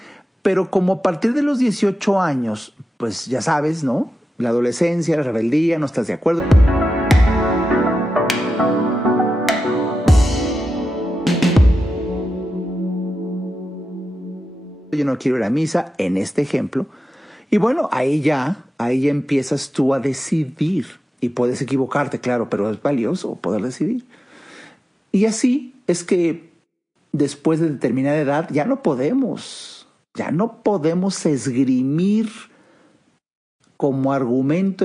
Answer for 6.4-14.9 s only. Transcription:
Already playing: F#3 A3 C#4 E4 F#4 C#5
6.51 kick
6.67 A3 C#4 E4 F#4
6.81 E5
7.11 F#5, finger snap, kick
7.27 A3 C#4 E4 F#4
7.70 A3 B3 D4 F#4
7.86 E5
8.16 A3 B3 D4 F#4 D5
8.30 finger snap
8.59 A3 B3 D4 F#4 E5
9.05 A3 B3 D4 F#4
9.19 F#5
9.49 E5, finger snap
9.64 A3 B3 D4 F#4
10.06 F#3 A3 C#4 E4 A4 F#5, kick, crash
10.10 F#4
11.27 snare
11.42 snare
11.56 kick

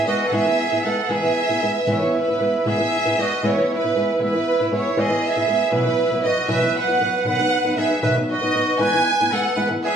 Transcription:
0.07 G#3 B3 E4 F#4 B4 D#5
0.26 A4 F#5
0.31 E3 G#3 B3 E4 G#4 B4 E5
0.47 B3 E4 B4
0.72 B3 E4 B4
0.83 G#3 B3 E4 A4 B4 F#5
1.09 E3 G#3 B3 E4 G#4 B4 E5
1.23 B3 E4 B4
1.49 B3 E4 B4
1.63 G#3 B3 E4 B4
1.87 E3 G#3 B3 E4 B4
1.91 C#5
2.01 B3 E4 B4
2.17 E4 B4
2.28 B3 E4 B4
2.40 G#3 B3 E4 B4
2.65 E3 G#3 B3 E4 G#4 B4 E5
2.78 B3 E4 B4
3.05 B3 E4 B4
3.17 G#3 B3 E4 F#4 B4 D#5
3.43 E3 G#3 B3 E4 B4 C#5
3.58 B3 E4 B4
3.73 E4 B4
3.84 B3 E4 B4
3.95 G#3 B3 E4 B4
4.19 E3 G#3 B3 E4 B4
4.34 B3 E4 B4
4.60 B3 E4 B4
4.71 G#3 B3 E4 B4
4.76 C#5
4.96 E3 G#3 B3 E4 G#4 B4
5.01 D#5
5.10 B3 E4 B4
5.27 G#4 E5
5.36 B3 E4 B4
5.48 G#3 B3 E4 B4
5.71 B2 E3 F#3 B3 E4 B4
5.85 F#3 B3 E4 B4
6.11 F#3 B3 E4 B4
6.24 F#3 B3 E4 F#4 B4 D#5
6.48 B2 E3 F#3 B3 E4 B4 E5
6.61 F#3 B3 E4 B4
6.78 B4 F#5
6.88 F#3 B3 E4 B4
7.00 F#3 B3 E4 B4
7.24 B2 D#3 F#3 B3 D#4 B4 F#5
7.39 F#3 B3 D#4 B4
7.64 F#3 B3 D#4 B4
7.76 F#3 B3 D#4 G#4 B4 E5
8.02 B2 D#3 F#3 B3 D#4 B4 E5
8.16 F#3 B3 D#4 B4
8.31 F#4 D#5
8.41 F#3 B3 D#4 B4
8.54 F#3 B3 D#4 B4
8.79 E3 G#3 B3 E4 B4 G#5
8.93 B3 E4 B4
9.21 B3 E4 B4
9.31 G#3 B3 E4 A4 B4 F#5
9.55 E3 G#3 B3 E4 B4 F#5
9.69 B3 E4 B4
9.84 G#4 E5

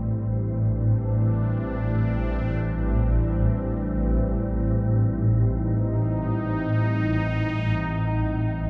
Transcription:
Already playing: A1 A2 E3 G3 C4 D4
4.95 D#4

